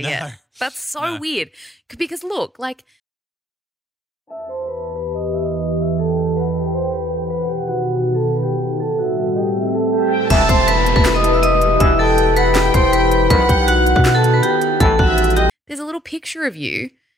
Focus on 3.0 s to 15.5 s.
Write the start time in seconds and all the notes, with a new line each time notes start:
4.30 E2 E3 G4 B4 E5 A5 E6
4.49 C5 C6
4.68 B4 B5
4.96 B4 B5
5.15 D#5 D#6
5.33 E5 E6
5.43 D#5 D#6
5.80 E5 E6
5.99 A4 G5 A5
6.36 B4 F#5 B5
6.55 G5
6.74 C5 C6
6.93 B4 B5
7.30 B2 D#3 D#4 B4 F#5 B5
7.49 G4 G5
7.68 F#4 F#5
7.96 F#4 F#5
8.15 A4 A5
8.33 B4 B5
8.43 G4 G5
8.80 A2 G3 C4 A4 A5
8.99 F#4 E5 F#5
9.36 G4 D#5 G5
9.55 E5
9.74 A4 A5
9.93 G4 G5
10.12 G5
10.30 E1 G2 B2 E3 E4 G4 B4 E5 A5 E6, kick, closed hi-hat, crash, downlifter
10.49 E1 C5 C6, kick, closed hi-hat
10.68 B4 B5, closed hi-hat
10.86 closed hi-hat
10.96 E1 B4 B5, kick
11.05 snare, clap, closed hi-hat
11.15 D#5 D#6
11.24 closed hi-hat
11.33 E5 E6
11.43 D#5 D#6, closed hi-hat
11.61 closed hi-hat
11.80 E1 G2 B2 E3 E5 E6, kick, closed hi-hat
11.99 A4 G5 A5
12.18 closed hi-hat
12.36 B4 F#5 B5, closed hi-hat
12.55 G5, snare, clap, closed hi-hat
12.74 E1 C5 C6, kick, closed hi-hat
12.93 B4 B5, closed hi-hat
13.11 closed hi-hat
13.30 B1 F#2 B2 D#3 B3 D#4 B4 F#5 B5, kick, closed hi-hat
13.49 B1 G4 G5, kick, closed hi-hat
13.68 F#4 F#5, closed hi-hat
13.86 closed hi-hat
13.96 B2 F#4 F#5, kick
14.05 snare, clap, closed hi-hat
14.15 A4 A5
14.24 closed hi-hat
14.33 B4 B5
14.43 G4 G5, closed hi-hat
14.61 closed hi-hat
14.80 A1 A2 C3 E3 G3 A3 E4 A4 C5 A5, kick, closed hi-hat
14.99 A1 F#4 E5 F#5, kick
15.18 closed hi-hat
15.24 closed hi-hat
15.30 closed hi-hat
15.36 G4 D#5 G5, closed hi-hat